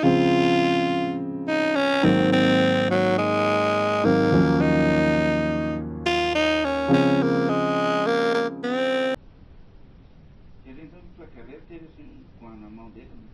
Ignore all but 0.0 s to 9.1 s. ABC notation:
X:1
M:4/4
L:1/8
Q:1/4=105
K:Ebdor
V:1 name="Tenor saxophone"
F4 z E D C | C2 G, A,3 B,2 | E4 z F E D | D B, A,2 B, B, C2 |]
V:2 name="Grand piano" clef=bass
[D,F,A,C]6- [D,F,A,C] [A,,E,G,B,C]- | [A,,E,G,B,C]6 [A,,E,G,B,C] [E,,F,G,B,D]- | [E,,F,G,B,D]6- [E,,F,G,B,D] z | [D,F,A,C]8 |]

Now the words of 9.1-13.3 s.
Ele então, sua carreira teve assim, com a, na mão dele,